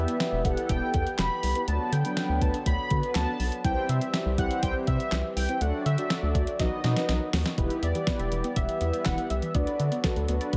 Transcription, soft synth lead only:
0.00 0.47 E5 loud
0.45 0.69 F#5 loud
0.70 1.15 G5 loud
1.19 1.70 B5 loud
1.68 1.94 A5 loud
1.93 2.43 G5 loud
2.42 2.66 A5 loud
2.67 3.12 B5 loud
3.16 3.61 A5 loud
3.65 3.91 G5 loud
3.89 4.38 E5 loud
4.39 4.61 F#5 medium
4.63 4.74 G5 loud
4.87 5.33 E5 loud
5.36 5.63 G5 medium
5.61 5.85 F#5 loud
5.86 6.37 E5 loud
6.35 6.59 D5 medium
6.60 7.30 D#5 medium
7.83 8.58 D5 loud
8.57 9.07 E5 loud
9.06 9.32 F#5 loud
9.30 9.56 E5 loud
9.55 10.06 D5 loud
10.04 10.56 A4 medium

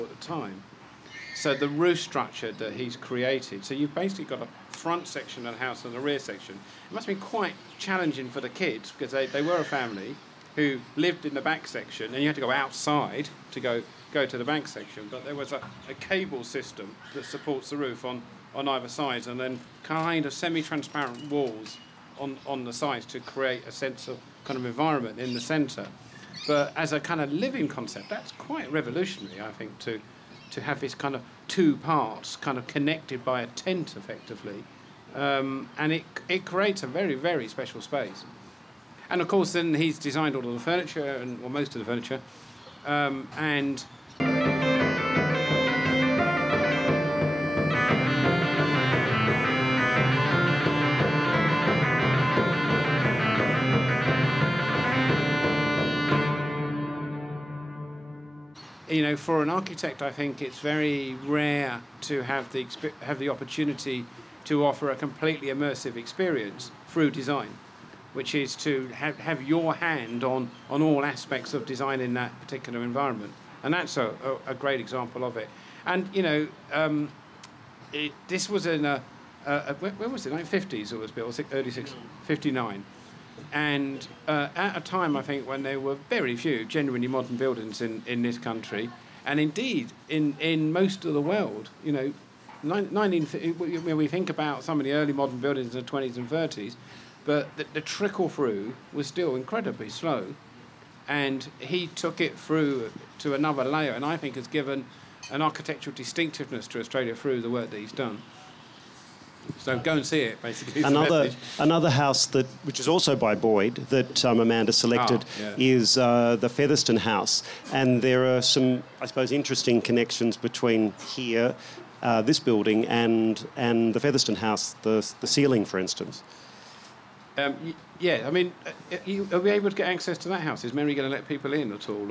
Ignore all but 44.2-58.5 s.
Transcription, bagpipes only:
44.26 44.41 D5 medium
44.41 44.45 E5 medium
44.45 44.62 D5 medium
44.62 44.76 C5 medium
44.76 44.80 D5 medium
44.80 44.98 B4 medium
44.98 45.15 A4 medium
45.15 45.30 B4 medium
45.30 45.34 D5 medium
45.34 45.68 C5 medium
45.68 45.86 B4 medium
45.86 46.02 C5 medium
46.02 46.19 D5 medium
46.19 46.37 F5 medium
46.37 46.50 D5 medium
46.50 46.64 D5 medium
46.50 46.54 E5 medium
46.64 46.72 B4 medium
46.72 46.89 C5 medium
46.89 47.71 D5 medium
47.71 47.89 B3 medium
47.71 47.74 E5 medium
47.89 48.07 C4 medium
48.07 48.24 D4 medium
48.24 48.43 F4 medium
48.43 48.54 D4 medium
48.54 48.75 D4 medium
48.54 48.58 F4 medium
48.75 48.92 C4 loud
48.92 49.06 B3 medium
49.06 49.27 A3 medium
49.06 49.10 D4 medium
49.27 49.45 B3 medium
49.45 49.78 C4 medium
49.78 49.96 B3 loud
49.96 50.12 C4 medium
50.12 50.26 D4 medium
50.26 50.31 G4 loud
50.31 50.47 F4 loud
50.47 50.61 D4 medium
50.61 50.82 D4 loud
50.61 50.65 F4 loud
50.82 50.99 C4 loud
50.99 51.25 D4 medium
51.25 51.32 F4 loud
51.32 51.49 E4 medium
51.49 51.63 D4 medium
51.63 51.83 C4 medium
51.63 51.67 F4 medium
51.83 51.99 B3 medium
51.99 52.14 C4 medium
52.14 52.32 D4 medium
52.14 52.18 F4 medium
52.32 52.53 F4 medium
52.32 52.35 G4 medium
52.53 52.65 D4 medium
52.65 52.69 F4 medium
52.69 52.85 D4 medium
52.85 52.98 C4 medium
52.98 53.02 D4 medium
53.02 53.20 B3 medium
53.20 53.35 A3 medium
53.35 53.55 B3 medium
53.35 53.39 D4 medium
53.55 53.89 C4 medium
53.89 54.02 B3 medium
54.02 54.06 D4 medium
54.06 54.23 C4 medium
54.23 54.41 D4 medium
54.41 54.60 F4 medium
54.60 54.69 D4 medium
54.69 54.74 F4 medium
54.74 54.85 D4 medium
54.85 54.92 B3 medium
54.92 55.09 C4 medium
55.09 56.09 D4 medium
56.09 56.13 F4 medium
56.13 56.28 D4 medium

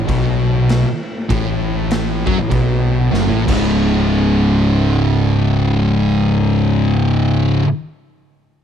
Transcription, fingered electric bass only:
0.09 0.84 B1 medium
1.30 2.23 A1 loud
2.27 2.38 F#2 loud
2.39 2.51 A1 medium
2.51 3.08 B1 medium
3.13 3.29 F#1 loud
3.30 3.46 A1 loud
3.48 7.60 C#1 loud

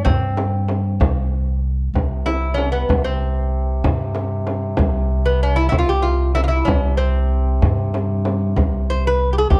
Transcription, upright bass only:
0.06 0.97 G2 medium
1.00 1.91 C2 medium
1.94 2.85 C2 medium
2.89 3.80 C2 medium
3.84 4.75 G2 medium
4.79 5.69 C2 loud
5.73 6.64 C2 medium
6.67 7.58 C2 loud
7.62 8.53 G2 medium
8.57 9.48 C2 medium
9.50 9.59 C2 medium

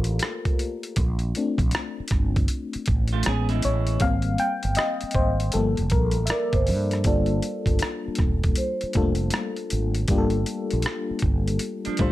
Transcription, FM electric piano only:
0.00 1.58 F4 medium
0.00 0.99 G4 medium
0.00 0.99 A4 medium
0.00 0.98 A#4 medium
1.37 2.46 A3 medium
1.37 2.46 C4 soft
1.37 2.46 D4 medium
3.26 3.80 G#3 medium
3.26 3.80 B3 medium
3.26 3.80 C#4 medium
3.65 3.99 C#5 medium
4.02 4.56 G3 medium
4.02 4.56 A#3 medium
4.02 4.56 C4 medium
4.02 4.41 F5 loud
4.40 4.78 G5 loud
4.77 5.16 D#5 loud
5.15 5.54 C5 medium
5.54 6.63 F3 medium
5.54 6.64 G3 soft
5.54 6.64 A#3 medium
5.54 5.92 A4 medium
5.92 6.25 A#4 medium
6.26 6.30 E5 medium
6.30 7.01 D5 medium
7.05 8.51 G3 medium
7.05 8.52 A#3 medium
7.05 8.52 D4 medium
7.05 8.52 F4 medium
7.05 8.52 A4 medium
8.95 10.05 G3 medium
8.95 9.03 A3 soft
8.95 10.05 D4 medium
8.95 10.05 F4 medium
8.95 10.05 A4 medium
9.02 10.08 A#3 medium
10.09 11.55 G3 medium
10.09 11.55 A#3 medium
10.09 11.56 D4 medium
10.09 11.56 F4 medium
10.09 10.18 G4 medium
10.18 11.60 A4 medium
12.00 12.12 G3 medium
12.00 12.12 A3 medium
12.00 12.12 D4 medium
12.00 12.12 F4 medium
12.00 12.12 C5 medium

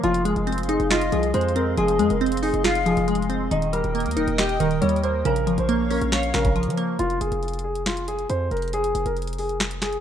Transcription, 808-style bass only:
0.04 0.35 F1 loud
0.36 0.78 F1 loud
0.80 1.11 F1 loud
1.12 1.33 C2 loud
1.34 1.76 F2 loud
1.77 2.01 F1 loud
1.99 2.10 F2 loud
2.10 2.52 F1 loud
2.54 2.95 F1 loud
2.97 3.49 F1 loud
3.51 3.83 D#1 loud
3.84 4.07 D#1 loud
4.06 4.18 D#2 loud
4.17 4.27 D#1 loud
4.27 4.59 D#1 loud
4.60 4.81 D#1 loud
4.82 5.24 D#2 loud
5.25 5.49 A#1 loud
5.47 5.57 G#1 loud
5.58 6.00 A#1 loud
6.01 6.33 A#1 loud
6.34 6.68 A#1 loud
6.67 6.98 F3 loud
6.99 7.20 F1 loud
7.21 7.31 F1 loud
7.32 8.26 F1 loud
8.30 8.50 F2 loud
8.51 8.93 F1 loud
8.95 9.05 F1 loud
9.06 10.00 F1 loud

